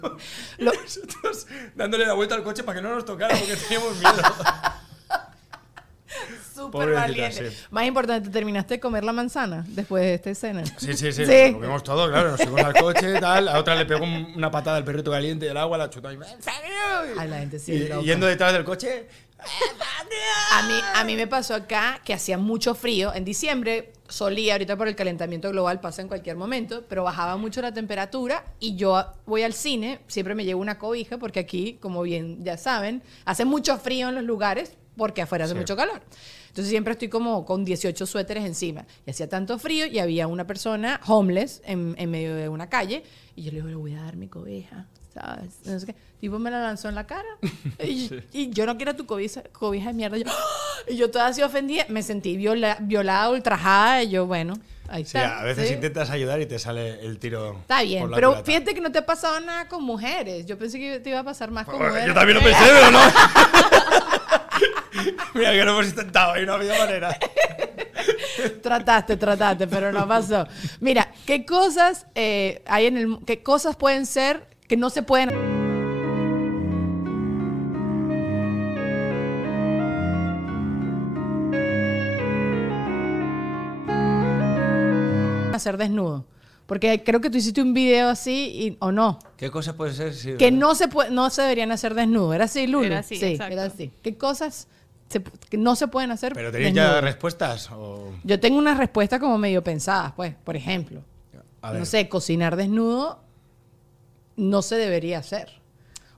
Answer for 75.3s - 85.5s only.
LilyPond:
<<
  \new Staff \with { instrumentName = "Soprano saxophone" } { \time 5/8 \key des \mixolydian \tempo 4 = 88 ces''2 r8 | r4. ees''4 | des''8 ces''8 ees''8 f''8. r16 | r4. des''4 |
ces''8 bes'16 aes'16 ges'8 f'8. r16 | aes'8 ces''16 ees''16 des''8 ces''4 | }
  \new Staff \with { instrumentName = "Harp" } { \time 5/8 \key des \mixolydian aes'8 f'8 ees'4 des'8 | ges'8 f'8 ees'4 des'8 | aes'8 f'8 ees'4 des'8 | ges'8 f'8 ees'4 des'8 |
aes'8 f'8 ees'4 des'8 | f'8 f'8 ees'4 des'8 | }
  \new Staff \with { instrumentName = "Cello" } { \clef bass \time 5/8 \key des \mixolydian des,4 des,8. f,8 r16 | des,4 des,8. aes,8 r16 | des,4 des,8. f,8 r16 | des,4 des,8. aes,8 r16 |
des,4 des,16 r4 r16 | des,4 des,8 r16 aes,8 r16 | }
>>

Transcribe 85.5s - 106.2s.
hacer desnudo? Porque creo que tú hiciste un video así y, o no. ¿Qué cosa puede ser? Sí, Que ¿verdad? no se puede, no se deberían hacer desnudo. ¿Era así, Lulu? Era así, sí, exacto. era así. ¿Qué cosas se- que no se pueden hacer ¿Pero tenéis ya desnudo? respuestas? O... Yo tengo unas respuestas como medio pensadas, pues. Por ejemplo, A ver. no sé, cocinar desnudo no se debería hacer.